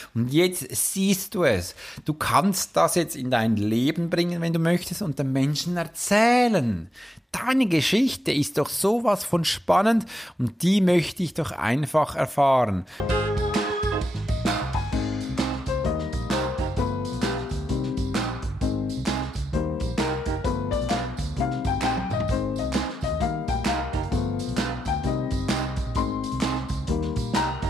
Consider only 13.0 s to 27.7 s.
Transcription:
Already playing: G#2 D#4 F4 G#4 C5
13.09 G#1 F4 G#4 C5, kick, ride, tambourine
13.37 F1, kick, ride, tambourine
13.54 G#3 D#4 F4 C5, snare, clap, ride, tambourine
13.69 muted fingered electric bass stroke, snare
13.83 G1, kick, ride, tambourine
13.92 G#3 D#4 F4 C5
14.01 kick, ride, tambourine
14.14 G#1, snare
14.28 G#1 D#5, kick, ride, tambourine
14.37 A#1
14.45 G#3 D#4 F4 C5 F5, snare, clap, ride, tambourine
14.61 C2
14.73 G1 G#5, kick, open hi-hat, ride, tambourine
14.91 G#1 D#3 G#3 C4, kick, crash, tambourine
15.20 closed hi-hat, tambourine
15.29 C2
15.37 C2 C4 D#4 G#4 C5, snare, clap, closed hi-hat, tambourine
15.52 snare
15.66 C#2 C5, kick, closed hi-hat, tambourine
15.82 D#2 D#3 G3 A#3 D#5, kick, closed hi-hat
15.99 snare
16.13 A#1, kick, closed hi-hat, tambourine
16.30 C2 A#3 D#4 G4 A#4 C5, snare, clap, closed hi-hat, tambourine
16.58 F#1 A#3 D#4 G4 A#4, kick, closed hi-hat, tambourine
16.76 G1 F3 A3 B3 B4, kick, closed hi-hat, tambourine
17.05 closed hi-hat, tambourine
17.12 B1, closed hi-hat
17.21 B1 G3 D4 F4 G4 B4, snare, clap, closed hi-hat, tambourine
17.37 snare
17.49 D2, kick, closed hi-hat, tambourine
17.68 C3 D#3 G3 C4, kick, closed hi-hat, tambourine
17.83 snare
17.97 G1, kick, closed hi-hat, tambourine
18.15 A#1 C4 D#4 G4 C5, snare, clap, closed hi-hat, tambourine
18.42 G1, kick, closed hi-hat
18.61 G#1 D#3 G#3 C4, kick, closed hi-hat, tambourine
18.89 closed hi-hat, tambourine
18.97 C2
19.06 C2 C4 D#4 G#4 C5, snare, clap, closed hi-hat, tambourine
19.21 snare
19.33 C#2, kick, closed hi-hat, tambourine
19.53 D#2 D#3 G3 A#3 C5, kick, closed hi-hat
19.80 A#1, kick, closed hi-hat, tambourine
19.98 C2 A#3 D#4 G4 A#4, snare, clap, closed hi-hat, tambourine
20.26 F#1 A#3 D#4 G4 A#4, kick, closed hi-hat, tambourine
20.44 G1 F3 A3 B3 B4, kick, closed hi-hat, tambourine
20.71 D5, kick, closed hi-hat, tambourine
20.81 B1, closed hi-hat
20.89 B1 G3 D4 F4 B4 F5, snare, clap, closed hi-hat, tambourine
21.17 D2, kick, closed hi-hat, tambourine
21.37 C3 D#3 G3 C4 F5, kick, closed hi-hat
21.50 snare
21.64 G1 G5, kick, closed hi-hat, tambourine
21.82 A#1 C4 D#4 G4 C5 G5, snare, clap, tambourine
21.97 high tom
22.09 G1 D#5, mid tom, tambourine
22.20 floor tom
22.28 G#1 D#3 G#3 C4 C5, kick, closed hi-hat, tambourine
22.56 D#5, closed hi-hat, tambourine
22.63 C2
22.73 C4 D#4 G#4 C5, snare, clap, closed hi-hat, tambourine
22.89 snare
23.01 C2 D#5, kick, closed hi-hat, tambourine
23.09 D#2
23.20 D#3 G3 A#3 F5, kick, closed hi-hat, tambourine
23.48 A#1 G5, kick, closed hi-hat, tambourine
23.65 C2 A#3 D#4 G4 A#4 F5, snare, clap, closed hi-hat, tambourine
23.93 F#1 A#3 D#4 G4 A#4, kick, closed hi-hat, tambourine
24.03 closed hi-hat
24.11 G1 F3 A3 B3, kick, closed hi-hat, tambourine
24.39 closed hi-hat, tambourine
24.47 B1, closed hi-hat
24.57 G3 D4 F4 B4, snare, clap, closed hi-hat, tambourine
24.85 D2 G5, kick, closed hi-hat, tambourine
25.03 C3 D#3 G3 C4 D#5, kick, closed hi-hat, tambourine
25.31 G1, kick, closed hi-hat, tambourine
25.49 C2 C4 D#4 G4 C5, snare, clap, closed hi-hat, tambourine
25.76 kick, closed hi-hat, tambourine
25.86 A#1
25.95 G#1 D#3 G#3 C4 C6, kick, closed hi-hat, tambourine
26.24 closed hi-hat, tambourine
26.32 C2, closed hi-hat
26.41 C2 C4 D#4 G#4 C5, snare, clap, closed hi-hat, tambourine
26.55 snare
26.69 C#2, kick, closed hi-hat, tambourine
26.87 D#2 D#3 G3 A#3, kick, closed hi-hat
27.01 snare
27.16 A#1, kick, closed hi-hat, tambourine
27.34 C2 A#3 D#4 G4 A#4 A#5, snare, clap, closed hi-hat, tambourine
27.62 F#1 A#3 D#4 G4 A#4, kick, closed hi-hat, tambourine

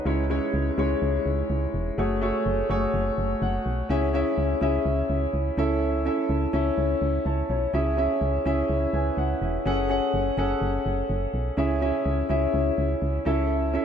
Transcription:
Already playing: D#4 B4
0.05 C#2 G#3 C#4 E4 C#5
0.30 G#3 C#4 E4 C#5
0.54 C#2
0.78 C#2 G#3 C#4 E4 C#5
1.02 C#2
1.26 C#2
1.50 C#2
1.74 E1
1.98 F#1 A3 F#4 G#4 C#5
2.21 A3 F#4 G#4 C#5
2.46 F#1
2.69 F#1 A3 F#4 G#4 C#5
2.93 F#1
3.18 F#1
3.42 F#1 F#5
3.66 B1
3.89 C#2 C#4 E4 G#4 E5
4.14 C#4 E4 G#4 E5
4.38 C#2
4.61 C#2 C#4 E4 G#4 E5
4.85 C#2
5.09 C#2
5.33 C#2
5.57 C#2 C#4 E4 A4 E5
6.05 C#4 E4 A4 E5
6.29 C#2
6.53 C#2 C#4 E4 A4 E5
6.78 C#2
7.01 C#2
7.25 C#2 C#5 A5
7.49 B1 E4 C#5
7.74 C#2 C#4 E4 G#4 E5
7.97 C#4 E4 G#4 E5
8.21 C#2
8.45 C#2 C#4 E4 G#4 E5
8.69 C#2
8.93 C#2 B4 G#5
9.17 C#2 F#5
9.41 E1 G#4 E5
9.65 F#1 C#4 G#4 A4 F#5
9.89 C#4 G#4 A4 F#5
10.13 F#1
10.37 F#1 C#4 G#4 A4 F#5
10.61 F#1
10.86 F#1
11.09 F#1
11.33 B1
11.57 C#2 C#4 E4 G#4 E5
11.81 C#4 E4 G#4 E5
12.06 C#2
12.29 C#2 C#4 E4 G#4 E5
12.54 C#2
12.78 C#2
13.02 C#2
13.25 C#2 C#4 E4 A4 E5
13.73 C#4 E4 A4 E5

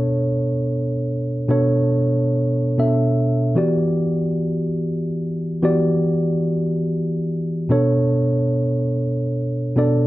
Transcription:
Already playing: B2 B3 D4 A4 C#5
1.49 B2 B3 D4 A4 C#5
2.78 B2 B3 D4 A4 E5
3.55 E3 B3 F#4 G4 D5
5.62 E3 B3 F#4 G4 D5
7.69 B2 B3 D4 A4 C#5
9.76 B2 B3 D4 A4 D5

